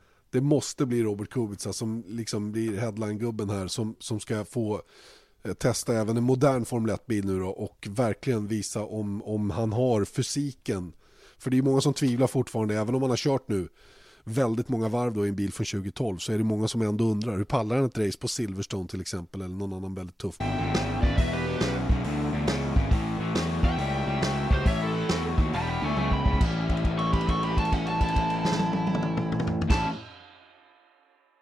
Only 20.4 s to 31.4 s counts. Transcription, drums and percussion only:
20.74 snare loud
20.74 open hi-hat medium
21.03 kick medium
21.18 kick loud
21.18 open hi-hat medium
21.60 snare loud
21.60 open hi-hat medium
21.89 kick medium
22.04 open hi-hat medium
22.47 snare loud
22.47 open hi-hat medium
22.76 kick medium
22.91 kick loud
22.91 open hi-hat medium
23.35 snare loud
23.35 open hi-hat medium
23.63 kick medium
23.78 open hi-hat soft
24.22 snare loud
24.22 open hi-hat medium
24.51 kick medium
24.66 kick loud
24.66 open hi-hat medium
25.09 snare loud
25.09 open hi-hat soft
25.38 kick medium
25.53 open hi-hat medium
25.97 high tom medium
26.11 kick medium
26.26 kick medium
26.33 kick medium
26.41 kick loud
26.41 crash medium
26.69 kick medium
26.69 crash soft
26.77 crash soft
26.85 kick medium
26.85 crash soft
26.99 crash soft
27.13 kick medium
27.13 crash soft
27.21 crash soft
27.28 kick medium
27.28 crash soft
27.43 crash soft
27.57 kick medium
27.57 crash soft
27.65 crash soft
27.72 kick medium
27.72 crash soft
27.87 crash soft
28.01 kick medium
28.01 crash medium
28.08 crash soft
28.16 kick medium
28.16 crash medium
28.30 crash medium
28.45 snare medium
28.52 snare medium
28.59 high tom medium
28.73 high tom medium
28.87 high tom medium
28.95 mid tom medium
29.03 mid tom medium
29.17 mid tom loud
29.32 mid tom medium
29.40 mid tom loud
29.47 floor tom loud
29.61 floor tom loud
29.70 kick loud
29.70 snare medium
29.70 crash medium

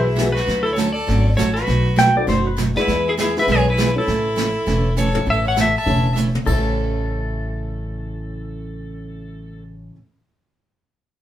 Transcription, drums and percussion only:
0.18 snare medium
0.18 hi-hat pedal medium
0.36 snare soft
0.48 brush sweep soft
0.48 snare soft
0.78 snare medium
0.78 hi-hat pedal medium
1.08 brush sweep soft
1.08 snare soft
1.38 snare medium
1.38 hi-hat pedal medium
1.56 snare soft
1.68 brush sweep soft
1.68 snare soft
1.98 snare medium
1.98 hi-hat pedal medium
2.28 brush sweep soft
2.28 snare soft
2.58 snare medium
2.58 hi-hat pedal medium
2.76 snare soft
2.88 brush sweep soft
2.88 snare soft
3.18 snare medium
3.18 hi-hat pedal medium
3.36 snare soft
3.48 brush sweep soft
3.48 snare soft
3.78 snare medium
3.78 hi-hat pedal medium
4.08 brush sweep soft
4.08 snare soft
4.37 snare medium
4.37 hi-hat pedal medium
4.67 brush sweep medium
4.67 snare soft
4.97 hi-hat pedal medium
5.15 floor tom medium
5.27 brush sweep soft
5.57 snare medium
5.57 hi-hat pedal medium
5.87 brush sweep soft
6.17 hi-hat pedal medium
6.17 mid tom soft
6.35 mid tom medium
6.47 kick medium
6.47 crash medium

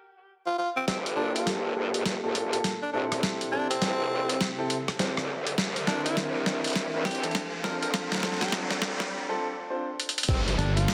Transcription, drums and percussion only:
0.88 snare soft
0.88 closed hi-hat medium
1.06 closed hi-hat soft
1.36 closed hi-hat medium
1.47 snare medium
1.47 closed hi-hat medium
1.94 closed hi-hat medium
2.06 snare medium
2.06 closed hi-hat medium
2.35 closed hi-hat medium
2.53 closed hi-hat medium
2.64 snare medium
2.64 closed hi-hat medium
3.12 cross-stick soft
3.12 closed hi-hat medium
3.23 snare medium
3.23 closed hi-hat medium
3.41 closed hi-hat soft
3.71 closed hi-hat medium
3.82 snare medium
3.82 closed hi-hat medium
4.29 closed hi-hat medium
4.41 snare medium
4.41 closed hi-hat medium
4.70 closed hi-hat medium
4.88 cross-stick medium
4.88 closed hi-hat medium
4.99 snare medium
4.99 closed hi-hat medium
5.17 cross-stick soft
5.47 closed hi-hat medium
5.58 snare medium
5.58 closed hi-hat medium
5.76 closed hi-hat soft
5.87 snare medium
6.06 closed hi-hat medium
6.17 snare medium
6.17 closed hi-hat medium
6.46 snare medium
6.64 closed hi-hat medium
6.67 closed hi-hat soft
6.70 closed hi-hat soft
6.73 snare medium
6.73 closed hi-hat soft
6.76 closed hi-hat medium
7.05 snare medium
7.05 closed hi-hat medium
7.11 closed hi-hat medium
7.15 closed hi-hat soft
7.23 closed hi-hat medium
7.23 closed hi-hat soft
7.31 snare medium
7.31 closed hi-hat soft
7.35 closed hi-hat medium
7.64 snare medium
7.83 closed hi-hat medium
7.94 snare medium
7.94 closed hi-hat medium
8.12 snare medium
8.12 closed hi-hat soft
8.15 snare medium
8.18 snare medium
8.20 snare soft
8.23 snare medium
8.27 snare soft
8.32 snare soft
8.37 snare soft
8.41 snare medium
8.41 closed hi-hat medium
8.48 snare medium
8.52 snare loud
8.52 closed hi-hat medium
8.71 snare medium
8.82 snare loud
9.00 snare medium
10.00 closed hi-hat medium
10.09 closed hi-hat medium
10.18 closed hi-hat medium
10.23 closed hi-hat medium
10.29 kick loud
10.29 closed hi-hat medium
10.29 crash loud
10.48 closed hi-hat soft
10.59 closed hi-hat soft
10.77 closed hi-hat medium
10.88 snare loud
10.88 closed hi-hat medium

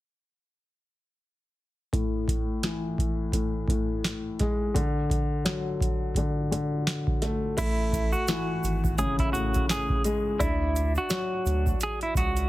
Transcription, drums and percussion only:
1.93 kick loud
1.93 closed hi-hat medium
2.28 kick medium
2.28 closed hi-hat medium
2.63 snare loud
2.63 closed hi-hat medium
2.98 kick medium
2.98 closed hi-hat medium
3.32 kick medium
3.32 closed hi-hat medium
3.68 kick medium
3.68 closed hi-hat medium
4.04 snare loud
4.04 closed hi-hat medium
4.39 kick medium
4.39 snare soft
4.39 closed hi-hat medium
4.75 kick loud
4.75 closed hi-hat medium
5.10 kick loud
5.10 closed hi-hat medium
5.46 snare loud
5.46 closed hi-hat medium
5.81 kick medium
5.81 closed hi-hat medium
6.15 kick medium
6.15 closed hi-hat medium
6.52 closed hi-hat medium
6.87 snare loud
6.87 closed hi-hat medium
7.07 kick medium
7.22 snare soft
7.22 closed hi-hat medium
7.58 kick loud
7.58 closed hi-hat medium
7.58 crash loud
7.58 shaker medium
7.92 kick loud
7.92 closed hi-hat medium
7.92 shaker medium
8.13 shaker soft
8.28 snare loud
8.28 closed hi-hat loud
8.28 shaker medium
8.64 closed hi-hat medium
8.64 shaker medium
8.84 kick medium
8.84 shaker soft
8.98 closed hi-hat loud
8.98 shaker medium
9.19 kick loud
9.19 closed hi-hat medium
9.34 closed hi-hat medium
9.34 shaker medium
9.54 kick medium
9.54 closed hi-hat medium
9.54 shaker soft
9.69 snare loud
9.69 closed hi-hat loud
9.69 shaker medium
9.89 kick medium
10.04 closed hi-hat medium
10.04 shaker medium
10.40 kick loud
10.40 closed hi-hat medium
10.40 shaker medium
10.76 closed hi-hat medium
10.76 shaker medium
10.95 shaker soft
11.10 snare loud
11.10 closed hi-hat loud
11.10 shaker medium
11.46 closed hi-hat medium
11.46 shaker medium
11.66 kick medium
11.66 shaker medium
11.81 closed hi-hat medium
11.81 shaker medium
12.01 closed hi-hat medium
12.15 kick loud
12.15 closed hi-hat medium
12.15 shaker medium
12.36 closed hi-hat medium
12.36 shaker soft

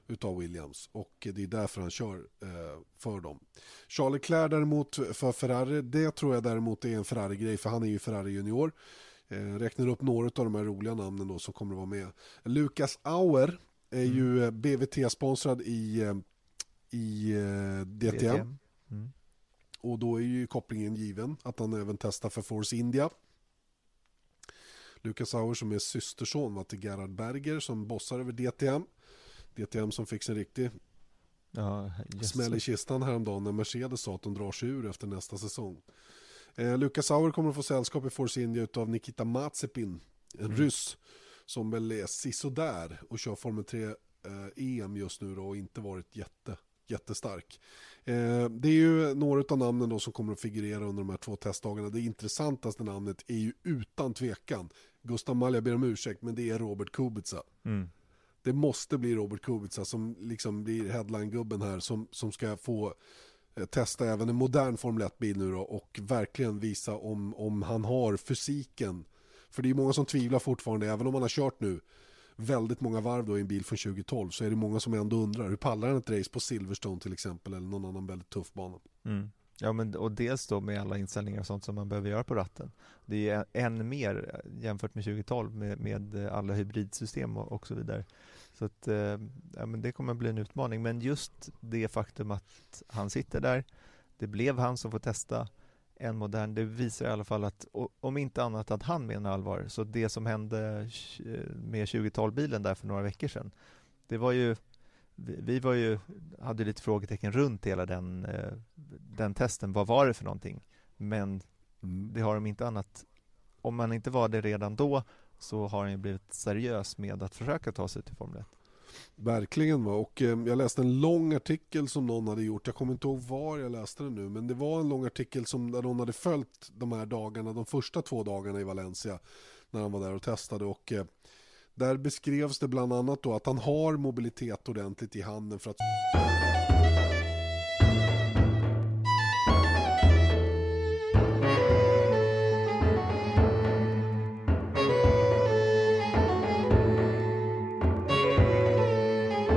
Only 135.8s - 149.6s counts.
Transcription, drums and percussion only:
136.14 tombak dum medium
136.14 frame drum medium
136.41 tombak tek medium
136.41 frame drum medium
136.69 tombak dum medium
136.69 frame drum medium
136.97 tombak tek medium
136.97 frame drum medium
137.11 tombak ka soft
137.80 frame drum medium
137.80 tombak dum medium
138.08 tombak tek medium
138.08 frame drum medium
138.35 tombak dum medium
138.35 frame drum medium
138.63 tombak tek medium
138.63 frame drum medium
138.77 tombak ka soft
139.47 tombak dum medium
139.47 frame drum medium
139.74 tombak tek medium
139.74 frame drum medium
140.03 tombak dum medium
140.03 frame drum medium
140.30 tombak tek medium
140.30 frame drum medium
140.59 tombak ka soft
140.86 tombak ka soft
141.14 tombak tek medium
141.14 frame drum medium
141.28 tombak ka medium
141.43 tombak tek medium
141.43 frame drum medium
141.55 tombak ka medium
141.69 tombak dum medium
141.69 frame drum medium
141.99 frame drum medium
142.25 tombak ka soft
142.53 tombak ka soft
142.81 tombak dum loud
142.81 frame drum medium
143.09 tombak tek medium
143.09 frame drum medium
143.37 tombak dum medium
143.37 frame drum medium
143.65 tombak tek medium
143.65 frame drum medium
143.93 tombak ka soft
144.20 tombak ka soft
144.48 tombak dum medium
144.48 frame drum medium
144.75 tombak tek medium
144.75 frame drum medium
145.03 frame drum medium
145.03 tombak dum medium
145.31 frame drum medium
145.60 tombak ka soft
145.88 tombak ka soft
146.14 frame drum medium
146.14 tombak dum medium
146.42 tombak tek medium
146.42 frame drum medium
146.70 tombak dum medium
146.70 frame drum medium
146.98 tombak tek medium
146.98 frame drum medium
147.27 tombak ka soft
147.55 tombak ka soft
147.81 frame drum medium
147.81 tombak dum medium
148.10 tombak tek medium
148.10 frame drum medium
148.37 frame drum medium
148.37 tombak dum medium
148.66 tombak tek medium
148.66 frame drum medium
148.94 tombak ka soft
149.22 tombak ka soft
149.49 frame drum medium
149.49 tombak dum medium

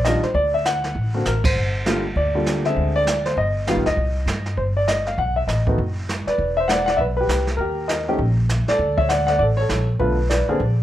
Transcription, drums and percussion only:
0.05 snare medium
0.05 hi-hat pedal medium
0.23 snare soft
0.35 brush sweep soft
0.35 kick soft
0.65 snare soft
0.65 hi-hat pedal soft
0.84 snare soft
0.95 brush sweep soft
0.95 kick soft
1.25 snare soft
1.25 hi-hat pedal medium
1.44 kick medium
1.44 ride medium
1.56 brush sweep soft
1.86 snare medium
1.86 hi-hat pedal medium
2.16 brush sweep soft
2.16 kick soft
2.46 snare soft
2.46 hi-hat pedal soft
2.65 snare soft
2.76 brush sweep soft
2.76 kick soft
3.07 snare medium
3.07 hi-hat pedal medium
3.25 snare soft
3.37 brush sweep soft
3.37 kick soft
3.67 snare soft
3.67 hi-hat pedal soft
3.86 snare soft
3.97 brush sweep soft
3.97 kick soft
4.27 snare medium
4.27 hi-hat pedal soft
4.46 snare soft
4.57 brush sweep soft
4.57 kick soft
4.88 snare medium
4.88 hi-hat pedal soft
5.06 snare soft
5.18 brush sweep soft
5.18 kick soft
5.48 snare soft
5.48 hi-hat pedal medium
5.67 kick soft
5.79 brush sweep soft
5.79 kick soft
6.09 snare soft
6.09 hi-hat pedal soft
6.27 snare soft
6.39 brush sweep soft
6.39 kick soft
6.69 snare medium
6.69 hi-hat pedal medium
6.87 snare soft
6.99 brush sweep soft
6.99 kick soft
7.29 snare medium
7.29 hi-hat pedal medium
7.47 snare soft
7.59 brush sweep soft
7.59 kick soft
7.89 snare medium
7.89 hi-hat pedal medium
8.19 brush sweep soft
8.19 kick soft
8.49 snare medium
8.49 hi-hat pedal soft
8.68 snare soft
8.79 brush sweep soft
8.79 kick soft
8.98 kick medium
9.09 snare medium
9.09 hi-hat pedal soft
9.28 snare soft
9.39 brush sweep soft
9.39 kick soft
9.69 snare medium
9.69 hi-hat pedal soft
10.00 brush sweep medium
10.00 kick soft
10.30 snare medium
10.30 hi-hat pedal medium
10.60 brush sweep soft
10.60 kick soft

